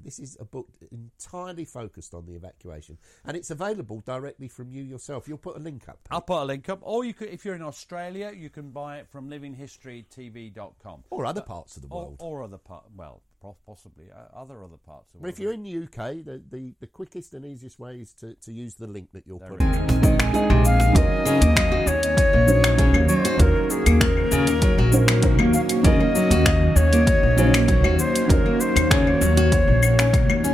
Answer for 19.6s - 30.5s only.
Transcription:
Already playing: upright bass D#2, felt piano G#3 C4 D#4 C5 D#5, ambient pad C4 D#4 A#4 D#5, synth texture G#5
19.60 nylon-string guitar C4
19.73 cabasa
19.88 upright bass A#1, cajon bass
20.02 nylon-string guitar D#3, felt piano G#3 C4 D#4 D#5, kick, cajon slap, cabasa
20.19 nylon-string guitar D#3, finger snap, cabasa
20.33 felt piano G#3 C4 D#4 D#5, nylon-string guitar G#4, cabasa
20.50 upright bass A#1, nylon-string guitar C3
20.65 native american-style wooden flute F5, cabasa
20.80 cajon slap, cabasa
20.93 upright bass D#2, felt piano F#3 C#4 D#4 A#4, ambient pad A#3 C#4 D#4 F#4, native american-style wooden flute D#5, kick, closed hi-hat, cabasa
21.25 nylon-string guitar C#3, cabasa
21.41 upright bass D#2, nylon-string guitar A#3, closed hi-hat, cabasa
21.56 nylon-string guitar F#3, finger snap, kick, closed hi-hat, cabasa
21.72 nylon-string guitar F#4
21.86 upright bass D#2, native american-style wooden flute C#5, cabasa
22.03 closed hi-hat, cabasa
22.17 kick, closed hi-hat, cabasa
22.33 upright bass A#1, nylon-string guitar A#3
22.47 felt piano F#3 C#4 D#4 C5, cabasa
22.64 finger snap, closed hi-hat, cabasa, claves
22.78 nylon-string guitar C#3, felt piano F#3 C#4 D#4 C#5, kick, closed hi-hat, cabasa
22.94 upright bass D#2, nylon-string guitar A#3, claves
23.09 nylon-string guitar F#3, native american-style wooden flute C5, cabasa
23.25 nylon-string guitar F#4, closed hi-hat, cabasa
23.37 upright bass D#2, felt piano F#3 C#4 D#4 A#4, native american-style wooden flute A#4, kick, closed hi-hat, cabasa
23.63 native american-style wooden flute A#4
23.70 native american-style wooden flute G#4, cabasa
23.86 upright bass D#2, nylon-string guitar A#3, closed hi-hat, cabasa, claves
24.01 native american-style wooden flute A#4, finger snap, kick, closed hi-hat, cabasa
24.32 upright bass D#2, nylon-string guitar C#3, cabasa
24.47 nylon-string guitar A#3, closed hi-hat, cabasa
24.62 nylon-string guitar F#3, kick, closed hi-hat, cabasa
24.78 upright bass A#1, nylon-string guitar F#4
24.92 felt piano F#3 C#4 D#4 C5, cabasa
25.08 finger snap, closed hi-hat, cabasa
25.23 felt piano F#3 C#4 D#4 C5, kick, closed hi-hat, cabasa
25.39 upright bass D#2, nylon-string guitar A#3, claves
25.53 native american-style wooden flute F5, cabasa
25.69 closed hi-hat, cabasa
25.83 upright bass D#2, nylon-string guitar C#3, felt piano F#3 C#4 D#4 A#4, native american-style wooden flute D#5, kick, closed hi-hat, cabasa
26.00 nylon-string guitar A#3
26.15 nylon-string guitar F#3, cabasa
26.31 upright bass D#2, nylon-string guitar F#4, closed hi-hat, cabasa
26.46 finger snap, kick, closed hi-hat, cabasa
26.76 upright bass D#2, native american-style wooden flute C#5, cabasa
26.93 nylon-string guitar A#3, closed hi-hat, cabasa
27.07 kick, closed hi-hat, cabasa
27.23 upright bass A#1
27.37 nylon-string guitar C#3, felt piano F#3 C#4 D#4 C5, cabasa
27.53 nylon-string guitar A#3, finger snap, closed hi-hat, cabasa, claves
27.67 felt piano F#3 C#4 D#4 C#5, nylon-string guitar F#3, kick, closed hi-hat, cabasa
27.84 upright bass D#2, nylon-string guitar F#4, claves
27.99 native american-style wooden flute C5, cabasa
28.16 closed hi-hat, cabasa
28.28 upright bass D#2, felt piano F#3 C#4 D#4, native american-style wooden flute A#4, kick, closed hi-hat, cabasa
28.32 felt piano A#4
28.46 nylon-string guitar A#3
28.60 native american-style wooden flute C5, cabasa
28.76 upright bass D#2, closed hi-hat, cabasa, claves
28.91 nylon-string guitar C#3, native american-style wooden flute C#5, finger snap, kick, closed hi-hat, cabasa
29.07 nylon-string guitar A#3
29.21 upright bass D#2, nylon-string guitar F#3, cabasa
29.37 nylon-string guitar F#4, closed hi-hat, cabasa
29.52 kick, closed hi-hat, cabasa
29.68 upright bass A#1
29.83 cabasa, claves
29.99 nylon-string guitar C#4, finger snap, closed hi-hat, cabasa
30.13 kick, closed hi-hat, cabasa
30.29 upright bass D#2, claves
30.44 nylon-string guitar C#4, cabasa

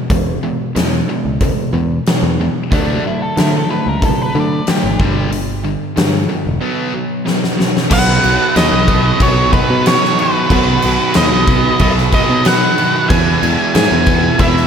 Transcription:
0.10 picked electric bass E1, distorted electric guitar E2 B2, overdriven electric guitar E3 G#3, kick, open hi-hat
0.43 distorted electric guitar E2 B2, overdriven electric guitar E3 G#3
0.75 distorted electric guitar E2 B2, picked electric bass E2, overdriven electric guitar E3 G#3, snare, open hi-hat
1.08 distorted electric guitar E2 B2, overdriven electric guitar E3 G#3
1.25 picked electric bass C#2
1.41 distorted electric guitar E2 B2, overdriven electric guitar E3 G#3, kick, open hi-hat
1.73 picked electric bass E2, distorted electric guitar E2 B2, overdriven electric guitar E3 G#3
2.06 distorted electric guitar E2 B2, overdriven electric guitar E3 G#3, snare, open hi-hat
2.23 picked electric bass E2
2.40 distorted electric guitar E2 B2, overdriven electric guitar E3 G#3
2.71 picked electric bass D2, overdriven electric guitar D3 F#3 A3, distorted electric guitar D3 A3 D4, lead electric guitar D4, kick, open hi-hat
3.04 overdriven electric guitar D3 F#3, distorted electric guitar D3 A3, lead electric guitar E4
3.22 lead electric guitar A4
3.36 overdriven electric guitar D3 F#3, picked electric bass D3, distorted electric guitar D3 A3, lead electric guitar E4, snare, open hi-hat
3.56 lead electric guitar A4
3.69 overdriven electric guitar D3 F#3, distorted electric guitar D3 A3, lead electric guitar B4
3.87 picked electric bass C#2, lead electric guitar A#4
4.02 overdriven electric guitar D3 F#3, distorted electric guitar D3 A3, lead electric guitar A4, kick, open hi-hat
4.22 lead electric guitar B4
4.35 distorted electric guitar D3 A3, picked electric bass D3, overdriven electric guitar D3 F#3
4.40 lead electric guitar D5
4.67 distorted electric guitar D3 A3, overdriven electric guitar D3 F#3, lead electric guitar G4, snare, open hi-hat
4.84 picked electric bass G#1
4.99 picked electric bass G1, distorted electric guitar G2 D3 G3, overdriven electric guitar G2 D3 G3, kick
5.31 overdriven electric guitar G2 D3, distorted electric guitar G2 D3, open hi-hat
5.64 overdriven electric guitar G2 D3, distorted electric guitar G2 D3
5.96 distorted electric guitar G2 D3, overdriven electric guitar G2 D3, picked electric bass G2, snare, open hi-hat
6.29 distorted electric guitar G2 D3, overdriven electric guitar G2 D3
6.47 picked electric bass E1
6.60 overdriven electric guitar B2 F#3 B3, distorted electric guitar B2 F#3 B3
6.93 distorted electric guitar B2 F#3, overdriven electric guitar B2 F#3
7.25 overdriven electric guitar B2 F#3, distorted electric guitar B2 F#3, snare
7.44 snare
7.57 overdriven electric guitar B2 F#3, distorted electric guitar B2 F#3, snare
7.77 snare
7.90 picked electric bass B1, distorted electric guitar B2 F#3 B3, overdriven electric guitar B2, lead electric guitar B4 F#5, kick, crash
8.23 picked electric bass B1, overdriven electric guitar F#3, crash
8.55 picked electric bass D#2, overdriven electric guitar D#4, lead electric guitar B4 D#5, snare, crash
8.73 picked electric bass B1
8.88 overdriven electric guitar B3, kick, crash
9.19 picked electric bass B1, distorted electric guitar B2 F#3 B3, overdriven electric guitar F#3, lead electric guitar F#4 C#5, kick, crash
9.53 overdriven electric guitar D#4, lead electric guitar F#4 B4, kick, crash
9.70 picked electric bass B2
9.86 overdriven electric guitar F#3, lead electric guitar F#4 C#5, snare, crash
10.04 snare
10.18 overdriven electric guitar D#3, lead electric guitar F#4 B4, crash
10.49 picked electric bass B1, distorted electric guitar B2 F#3 B3, overdriven electric guitar B2, kick, crash
10.82 picked electric bass B1, overdriven electric guitar F#3, crash
11.14 picked electric bass D#2, overdriven electric guitar D#4, lead electric guitar B4 D#5, snare, crash
11.33 picked electric bass B1
11.47 overdriven electric guitar B3, kick, crash
11.79 picked electric bass B1, distorted electric guitar B2 F#3 B3, overdriven electric guitar F#3, lead electric guitar B4 D#5, kick, crash
11.98 snare
12.11 overdriven electric guitar D#4, lead electric guitar B4 D#5, kick, crash
12.30 picked electric bass B2
12.43 overdriven electric guitar F#3, lead electric guitar B4 F#5, snare, crash
12.78 overdriven electric guitar D#3, crash
13.09 picked electric bass E2, distorted electric guitar E2 B2, overdriven electric guitar E3, lead electric guitar E5 G#5, kick, crash
13.13 distorted electric guitar E3
13.43 picked electric bass E2, overdriven electric guitar G#3, crash
13.75 picked electric bass G#2, overdriven electric guitar E4, lead electric guitar E5 G#5, snare, crash
13.91 picked electric bass E2
14.06 overdriven electric guitar B3, kick, crash
14.39 picked electric bass E2, distorted electric guitar E2 B2 E3, overdriven electric guitar G#3, lead electric guitar B4 E5, kick, crash
14.57 snare

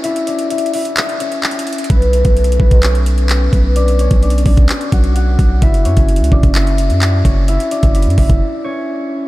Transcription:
Already playing: harp C#4 F#4 C#5
0.04 harp E4 E5, closed hi-hat
0.16 closed hi-hat
0.27 harp D4 D5, closed hi-hat
0.39 closed hi-hat
0.50 harp E4 E5, closed hi-hat
0.58 closed hi-hat
0.66 closed hi-hat
0.74 harp E4 E5, open hi-hat
0.85 closed hi-hat
0.97 clap, closed hi-hat
1.09 closed hi-hat
1.20 harp C#4 C#5, closed hi-hat
1.32 closed hi-hat
1.43 clap, closed hi-hat
1.51 closed hi-hat
1.59 closed hi-hat
1.67 closed hi-hat
1.73 closed hi-hat
1.78 closed hi-hat
1.84 closed hi-hat
1.90 808-style bass B1, harp B3 B4, kick, closed hi-hat
2.02 closed hi-hat
2.13 harp A3 A4, closed hi-hat
2.25 808-style bass B1, kick, closed hi-hat
2.37 closed hi-hat
2.44 closed hi-hat
2.52 closed hi-hat
2.60 808-style bass B1, harp B3 B4, kick
2.71 kick, closed hi-hat
2.83 harp C#4 C#5, clap, closed hi-hat
2.95 closed hi-hat
3.06 closed hi-hat
3.18 closed hi-hat
3.29 clap, closed hi-hat
3.53 808-style bass B1, harp B3 B4, kick, closed hi-hat
3.76 harp D4 D5, closed hi-hat
3.88 closed hi-hat
3.99 harp C#4 C#5, closed hi-hat
4.11 808-style bass B1, kick, closed hi-hat
4.23 harp D4 D5, closed hi-hat
4.30 closed hi-hat
4.38 closed hi-hat
4.46 808-style bass B1, harp D4 D5, kick, open hi-hat
4.57 kick, closed hi-hat
4.69 clap, closed hi-hat
4.81 closed hi-hat
4.92 808-style bass B1, harp F#4 F#5, kick, closed hi-hat
5.04 closed hi-hat
5.15 harp F#4 F#5, closed hi-hat
5.39 808-style bass B1, kick, closed hi-hat
5.62 808-style bass F#1, harp E4 E5, kick, closed hi-hat
5.74 closed hi-hat
5.85 808-style bass F#2, harp C#4 C#5, closed hi-hat
5.97 808-style bass F#1, kick, closed hi-hat
6.08 closed hi-hat
6.16 808-style bass C#2, closed hi-hat
6.24 closed hi-hat
6.32 808-style bass F#1, harp D4 D5, kick
6.43 808-style bass F#1, kick, closed hi-hat
6.55 harp E4 E5, clap, closed hi-hat
6.67 closed hi-hat
6.78 closed hi-hat
6.90 808-style bass F#2, closed hi-hat
7.02 clap, closed hi-hat
7.25 808-style bass F#1, harp C#4 C#5, kick, closed hi-hat
7.48 harp E4 E5, closed hi-hat
7.60 closed hi-hat
7.71 harp D4 D5, closed hi-hat
7.83 808-style bass F#1, kick, closed hi-hat
7.95 harp E4 E5, closed hi-hat
8.02 808-style bass F#2, closed hi-hat
8.10 closed hi-hat
8.18 808-style bass F#1, harp E4 E5, kick, open hi-hat
8.29 808-style bass F#1, kick, closed hi-hat
8.64 harp C#4 C#5

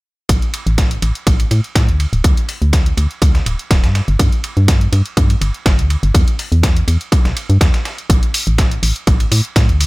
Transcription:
0.29 fm bass A1, kick, closed hi-hat, ride
0.42 closed hi-hat
0.54 closed hi-hat, ride
0.67 fm bass A1, closed hi-hat
0.78 kick, snare, closed hi-hat, ride
0.91 closed hi-hat
1.02 fm bass A1, closed hi-hat, ride
1.15 closed hi-hat
1.27 fm bass A1, kick, closed hi-hat, ride
1.40 closed hi-hat, ride
1.51 fm bass A2, closed hi-hat, ride
1.64 closed hi-hat
1.75 fm bass A2, kick, snare, closed hi-hat, ride
1.88 fm bass D2, closed hi-hat
2.00 closed hi-hat, ride
2.13 fm bass D1, closed hi-hat
2.24 fm bass D2, kick, closed hi-hat, ride
2.37 closed hi-hat
2.49 closed hi-hat, open hi-hat
2.62 fm bass D2, closed hi-hat
2.73 kick, snare, closed hi-hat, ride
2.86 closed hi-hat
2.97 fm bass D2, closed hi-hat, ride
3.11 closed hi-hat
3.22 fm bass D2, kick, closed hi-hat, ride
3.35 snare, closed hi-hat
3.46 fm bass D1, closed hi-hat, ride
3.59 closed hi-hat
3.71 fm bass D1, kick, snare, closed hi-hat, ride
3.84 fm bass G2, snare, closed hi-hat
3.95 snare, closed hi-hat, ride
4.08 fm bass G1, closed hi-hat
4.19 fm bass G2, kick, closed hi-hat, ride
4.32 closed hi-hat
4.44 closed hi-hat, ride
4.57 fm bass G2, closed hi-hat
4.68 kick, snare, closed hi-hat, ride
4.81 closed hi-hat
4.93 fm bass G2, closed hi-hat, ride
5.06 closed hi-hat
5.17 fm bass G2, kick, closed hi-hat, ride
5.30 closed hi-hat, ride
5.41 fm bass G1, closed hi-hat, ride
5.54 closed hi-hat
5.66 fm bass G1, kick, snare, closed hi-hat, ride
5.79 fm bass D2, closed hi-hat
5.90 closed hi-hat, ride
6.03 fm bass G1, closed hi-hat
6.15 fm bass E2, kick, closed hi-hat, ride
6.28 closed hi-hat
6.39 closed hi-hat, open hi-hat
6.52 fm bass E2, closed hi-hat
6.63 kick, snare, closed hi-hat, ride
6.76 closed hi-hat
6.88 fm bass E2, closed hi-hat, ride
7.01 closed hi-hat
7.12 kick, closed hi-hat, ride
7.25 fm bass B1, snare, closed hi-hat
7.37 closed hi-hat, ride
7.50 fm bass G2, closed hi-hat
7.61 fm bass E2, kick, snare, closed hi-hat, ride
7.74 snare, closed hi-hat
7.85 snare, closed hi-hat, ride
7.98 closed hi-hat
8.10 fm bass A1, kick, closed hi-hat, ride
8.23 closed hi-hat
8.34 open hi-hat, ride
8.47 fm bass A1, closed hi-hat
8.58 kick, snare, closed hi-hat, ride
8.71 closed hi-hat
8.83 fm bass A1, open hi-hat, ride
8.96 closed hi-hat
9.07 fm bass A1, kick, closed hi-hat, ride
9.20 closed hi-hat, ride
9.32 fm bass A2, open hi-hat, ride
9.45 closed hi-hat
9.56 fm bass A2, kick, snare, closed hi-hat, ride
9.69 fm bass D2, closed hi-hat
9.80 open hi-hat, ride

